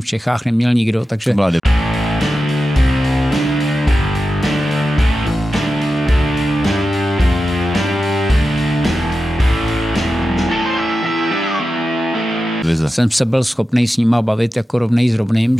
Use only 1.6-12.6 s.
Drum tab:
HH |o-o-o-o-o-o-o-o-|o-o-o-o-o-o-o-o-|o-o-o-o-o-o-o-o-|o-o-o-o-o-o-o---|
SD |----o-------o---|----o-------o---|----o-------o---|----o-------o--o|
T1 |----------------|----------------|----------------|--------------o-|
BD |o-------o-------|o-------o-------|o-------o-------|o-------o-------|

HH |----------------|
SD |----------------|
T1 |----------------|
BD |----------------|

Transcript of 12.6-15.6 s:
jsem se byl schopný s nima bavit jako rovnej s rovným, hmm.